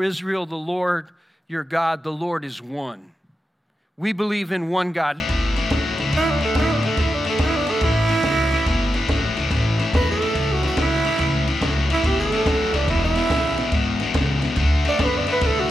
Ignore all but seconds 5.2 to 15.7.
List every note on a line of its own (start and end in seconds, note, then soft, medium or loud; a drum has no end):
5.29 5.57 G1 medium
5.29 5.54 A2 medium
5.29 5.55 E3 medium
5.29 kick medium
5.29 snare soft
5.29 ride medium
5.56 5.70 A2 medium
5.56 5.70 E3 medium
5.56 snare soft
5.56 ride medium
5.70 5.90 A1 medium
5.70 5.97 A2 medium
5.70 5.97 F#3 loud
5.70 kick medium
5.70 snare loud
5.70 ride medium
5.98 6.13 C#2 medium
5.98 6.12 A2 medium
5.98 6.13 E3 medium
5.98 snare soft
5.98 ride medium
6.13 6.42 D2 medium
6.13 6.39 D3 medium
6.13 6.39 A3 medium
6.13 kick medium
6.13 snare soft
6.13 ride medium
6.17 6.32 E4 loud
6.30 6.43 D4 loud
6.41 6.55 D3 medium
6.41 6.55 A3 medium
6.41 snare soft
6.41 ride medium
6.45 6.57 A4 loud
6.55 6.84 A2 medium
6.55 6.81 D3 medium
6.55 6.81 B3 medium
6.55 6.74 E4 loud
6.55 kick medium
6.55 snare loud
6.55 ride medium
6.73 6.88 D4 medium
6.83 6.96 D3 medium
6.83 6.97 A3 medium
6.83 7.03 A4 medium
6.83 snare soft
6.83 ride medium
6.97 7.26 F#2 loud
6.97 7.23 D3 medium
6.97 7.23 A3 loud
6.97 kick medium
6.97 snare soft
6.97 ride medium
7.01 7.14 E4 loud
7.14 7.27 D4 medium
7.25 7.39 D3 medium
7.25 7.39 A3 medium
7.25 snare soft
7.25 ride medium
7.29 7.42 A4 medium
7.39 7.68 F#2 medium
7.39 7.66 D3 medium
7.39 7.66 B3 loud
7.39 kick loud
7.39 snare loud
7.39 ride medium
7.43 7.58 E4 loud
7.56 7.72 D4 loud
7.67 7.81 D3 medium
7.67 7.82 A3 loud
7.67 snare soft
7.67 ride medium
7.71 7.86 A4 medium
7.81 8.10 A1 medium
7.81 8.08 A2 medium
7.81 8.08 E3 medium
7.81 9.07 E4 loud
7.81 kick medium
7.81 snare soft
7.81 ride medium
8.09 8.23 A2 medium
8.09 8.24 E3 medium
8.09 snare soft
8.09 ride medium
8.23 8.52 C#2 loud
8.23 8.50 A2 medium
8.23 8.50 F#3 loud
8.23 kick medium
8.23 snare loud
8.23 ride medium
8.52 8.66 A2 medium
8.52 8.66 E3 medium
8.52 snare soft
8.52 ride medium
8.66 8.95 G1 medium
8.66 8.92 A2 medium
8.66 8.92 E3 medium
8.66 kick medium
8.66 snare soft
8.66 ride medium
8.94 9.08 A2 medium
8.94 9.08 E3 medium
8.94 snare soft
8.94 ride medium
9.08 9.27 A1 loud
9.08 9.35 A2 medium
9.08 9.35 F#3 medium
9.08 kick medium
9.08 snare loud
9.08 ride medium
9.37 9.47 C#2 medium
9.37 9.50 A2 medium
9.37 9.50 E3 medium
9.37 snare soft
9.37 ride medium
9.50 9.79 A1 loud
9.50 9.77 A2 medium
9.50 9.77 E3 medium
9.50 kick medium
9.50 snare soft
9.50 ride medium
9.79 9.92 A2 medium
9.79 9.92 E3 medium
9.79 snare soft
9.79 ride medium
9.93 10.22 E2 loud
9.93 10.19 A2 medium
9.93 10.19 F#3 loud
9.93 10.09 B4 loud
9.93 kick medium
9.93 snare loud
9.93 ride medium
10.11 10.54 A4 medium
10.21 10.34 A2 medium
10.21 10.34 E3 medium
10.21 snare soft
10.21 ride medium
10.35 10.64 C#2 medium
10.35 10.60 A2 medium
10.35 10.61 E3 loud
10.35 kick medium
10.35 snare soft
10.35 ride medium
10.53 10.65 F#4 loud
10.63 10.76 A2 medium
10.63 10.77 E3 medium
10.63 10.79 F#4 medium
10.63 snare soft
10.63 ride medium
10.77 11.06 C#2 medium
10.77 11.03 A2 medium
10.77 11.03 F#3 loud
10.77 kick medium
10.77 snare loud
10.77 ride medium
10.82 11.62 E4 loud
11.05 11.18 A2 medium
11.05 11.19 E3 medium
11.05 snare soft
11.05 ride medium
11.19 11.48 C#2 loud
11.19 11.45 A2 medium
11.19 11.45 E3 medium
11.19 kick medium
11.19 snare soft
11.19 ride medium
11.47 11.60 A2 medium
11.47 11.61 E3 medium
11.47 snare soft
11.47 ride medium
11.61 11.90 C#2 medium
11.61 11.87 A2 medium
11.61 11.87 F#3 medium
11.61 kick medium
11.61 snare loud
11.61 ride medium
11.90 12.03 A2 medium
11.90 12.03 E3 medium
11.90 12.09 E4 medium
11.90 snare soft
11.90 ride medium
12.04 12.32 G1 medium
12.04 12.29 A2 medium
12.04 12.30 E3 loud
12.04 12.19 G4 loud
12.04 kick medium
12.04 snare soft
12.04 ride medium
12.20 12.77 A4 medium
12.32 12.44 A2 medium
12.32 12.46 E3 medium
12.32 snare soft
12.32 ride medium
12.45 12.65 A1 medium
12.45 12.71 A2 medium
12.45 12.72 F#3 medium
12.45 kick medium
12.45 snare loud
12.45 ride medium
12.73 12.83 C#2 medium
12.73 12.87 A2 medium
12.73 12.87 E3 medium
12.73 12.92 D4 medium
12.73 snare soft
12.73 ride medium
12.88 13.17 E1 medium
12.88 13.14 E2 medium
12.88 13.14 B2 loud
12.88 13.03 E4 loud
12.88 kick medium
12.88 snare soft
12.88 ride medium
13.05 13.86 E4 loud
13.15 13.29 E2 medium
13.15 13.30 B2 medium
13.15 snare soft
13.15 ride medium
13.30 13.59 B1 medium
13.30 13.56 E2 loud
13.30 13.56 C#3 loud
13.30 kick medium
13.30 snare loud
13.30 ride medium
13.58 13.71 E2 medium
13.58 13.72 B2 medium
13.58 snare soft
13.58 ride medium
13.72 14.01 G#1 medium
13.72 13.98 E2 medium
13.72 13.98 B2 medium
13.72 kick medium
13.72 snare soft
13.72 ride medium
14.00 14.14 E2 medium
14.00 14.14 B2 medium
14.00 snare soft
14.00 ride medium
14.14 14.43 C#2 medium
14.14 14.41 E2 medium
14.14 14.41 C#3 medium
14.14 kick medium
14.14 snare loud
14.14 ride medium
14.42 14.56 E2 medium
14.42 14.56 B2 medium
14.42 snare soft
14.42 ride medium
14.56 14.86 D2 medium
14.56 14.83 D3 medium
14.56 14.83 A3 medium
14.56 kick medium
14.56 snare soft
14.56 ride medium
14.85 14.98 D3 medium
14.85 14.98 A3 medium
14.85 15.05 D5 loud
14.85 snare soft
14.85 ride medium
14.99 15.28 F#2 loud
14.99 15.25 D3 medium
14.99 15.25 B3 medium
14.99 kick medium
14.99 snare loud
14.99 ride medium
15.04 15.19 B4 loud
15.18 15.30 D5 medium
15.27 15.41 D3 medium
15.27 15.41 A3 medium
15.27 snare soft
15.27 ride medium
15.32 15.48 B4 loud
15.41 15.70 C2 loud
15.41 15.67 D3 medium
15.41 15.68 A3 medium
15.41 kick medium
15.41 snare soft
15.41 ride medium
15.46 15.61 A4 loud
15.60 15.70 F#4 medium